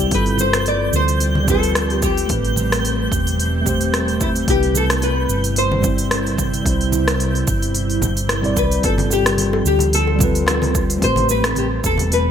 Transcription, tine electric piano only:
Already playing: G3 C4 E4 D5
0.07 G3 C4
0.12 F4 A4
1.44 G3 C4
1.49 F4 B4
2.26 A3 C4
2.31 G4 B4
3.61 A3 C4
3.66 G4 C5
4.44 G3 C4
4.49 E4 B4
5.80 G3 C4
5.85 E4 C5
6.62 G3 C4
6.67 E4 C5
8.42 G3 C4 E4 D5
8.80 G3 C4
8.85 F4 A4
10.16 G3 C4
10.21 F4 B4
10.97 A3 C4
11.02 G4 B4

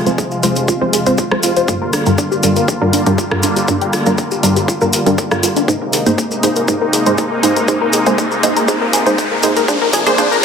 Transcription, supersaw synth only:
Already playing: C3 F3 G#3 F4
1.68 D3 G3 A#3
5.68 C3 G#3
9.68 D4

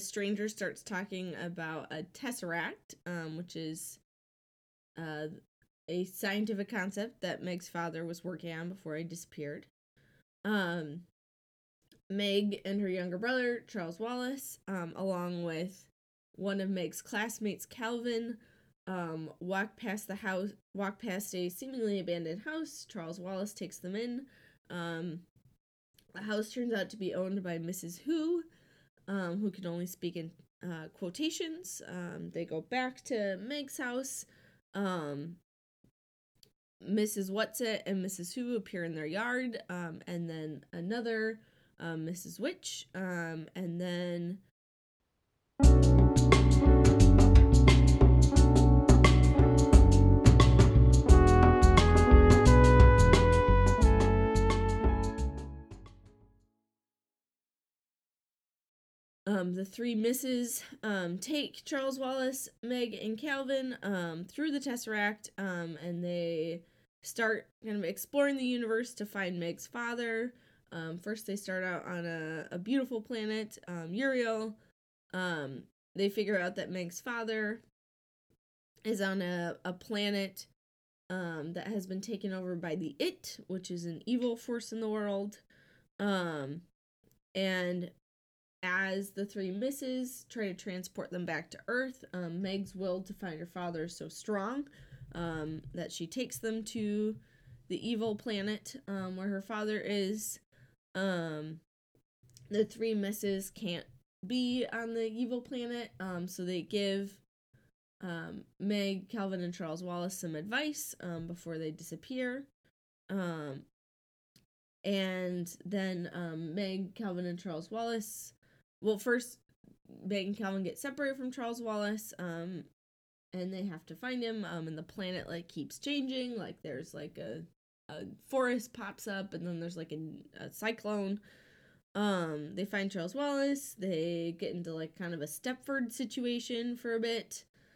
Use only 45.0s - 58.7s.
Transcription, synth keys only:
45.60 C#4 D4
45.65 F#4 A4
46.61 C#4 D4
46.67 F#4 A4
48.32 C#4 D4
48.37 F#4 A4
49.35 C#4 D4
49.39 F#4 A4
51.06 B3 D4
51.11 F#4 G#4
52.07 B3 D4
52.13 F#4 G#4
53.78 A3 C#4
53.83 E4 G#5
54.80 A3 C#4
54.86 E4 G#5
56.03 A3 C#4 E4 G#4

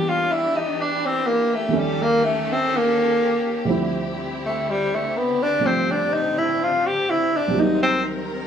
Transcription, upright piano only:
Already playing: E2 E3 G3 A#3 D4
1.68 D#2 D#3 G3 A4
1.73 C#4
3.65 D2 D3 F3 G3
3.69 C4 E4
5.59 C3 G3 A3 D4 F4
7.48 C2 C3
7.54 F#3 A#3
7.59 D#4

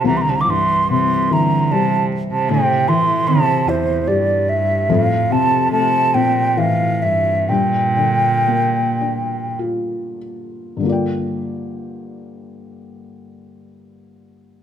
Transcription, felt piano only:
0.04 C2
0.48 G2
0.90 C3
1.31 E3
1.71 G3
2.49 A2
2.89 E3
3.28 C4
3.67 E4
4.07 G4
4.89 F2
5.30 C3
5.72 A3
6.15 C4
6.57 E3
7.49 G2
7.97 D3
8.47 A#3
9.01 D4
9.59 F4
10.77 G2 D3
10.83 A#3 F4
10.89 D5 G5

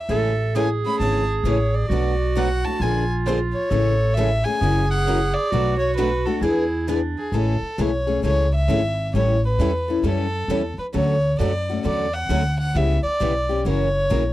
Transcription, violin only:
Already playing: E5
0.56 G#5
0.86 B5
1.00 A5
1.46 C#5
1.75 D5
2.38 F#5
2.65 A5
2.82 G#5
3.27 C5
3.53 C#5
4.14 E5
4.45 G#5
4.91 F#5
5.34 D5
5.79 C#5
5.97 B4
6.26 A4
6.42 G#4
7.18 G#4
7.34 A4
7.81 C#5
8.25 C#5
8.55 E5
9.16 C#5
9.45 B4
10.06 A4
10.79 B4
10.94 C#5
11.40 D5
11.87 D5
12.14 F#5
12.60 F#5
12.77 E5
13.03 D5
13.67 C#5

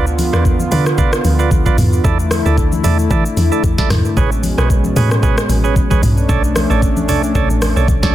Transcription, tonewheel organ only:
0.33 F4 B4 D5
0.71 F4 B4 D5
0.98 F4 B4 D5
1.39 F4 B4 D5
1.66 F4 B4 D5
2.04 E4 A4 D5
2.45 E4 A4 D5
2.84 E4 A4 D5
3.11 E4 A4 D5
3.52 E4 A4 D5
3.78 E4 A4 D5
4.17 G#4 B4 C#5
4.58 G#4 B4 C#5
4.96 G#4 B4 C#5
5.23 G#4 B4 C#5
5.64 G#4 B4 C#5
5.90 G#4 B4 C#5
6.29 A4 C#5 D5
6.70 A4 C#5 D5
7.08 A4 C#5 D5
7.35 A4 C#5 D5
7.76 A4 C#5 D5
8.03 A4 C#5 D5

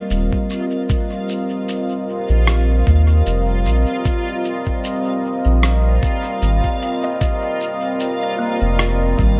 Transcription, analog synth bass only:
0.11 D#1
2.30 A#1
2.87 D#2
3.27 F1
3.66 A#1
5.46 A#1
6.42 G#1
8.62 F1
9.19 G#1

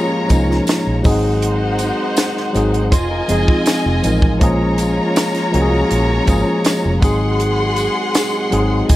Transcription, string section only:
Already playing: F4 C#5 A#5
1.05 D#4 C5 F#5
2.92 F4 D#5 G#5
4.41 F4 C#5 A#5
7.02 G#4 F#5 C6
8.90 F4 D#5 G#5

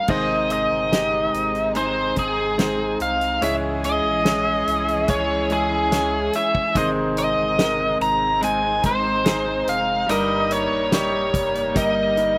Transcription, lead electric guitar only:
Already playing: F5
0.10 D#5
0.52 D#5
1.77 C5
2.19 G#4
3.02 F5
3.43 E5
3.85 D#5
5.10 C#5
5.52 G#4
6.36 E5
6.77 D#5
7.19 D#5
8.02 A#5
8.44 G#5
8.86 C5
9.69 F5
10.11 D#5
10.52 C#5
10.94 C#5
11.77 D#5

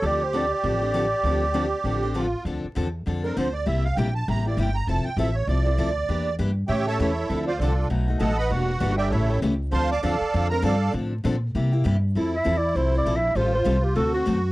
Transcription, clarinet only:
0.06 D5
0.24 C5
0.37 D5
0.54 D5
12.36 E5
12.57 D5
12.76 C5
12.98 D5
13.16 E5
13.36 C5
13.55 C5
13.84 G4
13.96 A4
14.14 F#4

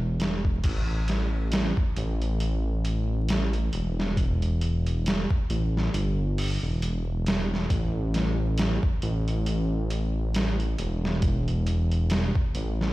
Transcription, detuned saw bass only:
Already playing: E1
0.64 A1
1.97 A1
3.73 E1
5.50 A1
5.94 G1
6.63 E1
7.70 A1
9.03 A1
10.79 E1
12.55 A1

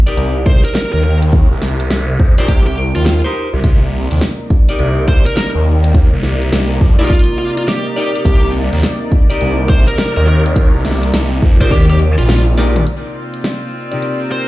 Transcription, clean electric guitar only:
0.07 D#4 G4 A#4 D5
2.38 D#4 G4 A#4 D5
3.24 D#4 G4 A#4 C5
4.69 D#4 G4 A#4 D5
6.99 D#4 G4 A#4 D5
7.96 D#4 G4 A#4 D5
9.30 D#4 G4 A#4 D5
11.61 D#4 G4 A#4 D5
12.58 D#4 G4 A#4 D5
13.92 C3 D#4 G4 A#4 D5

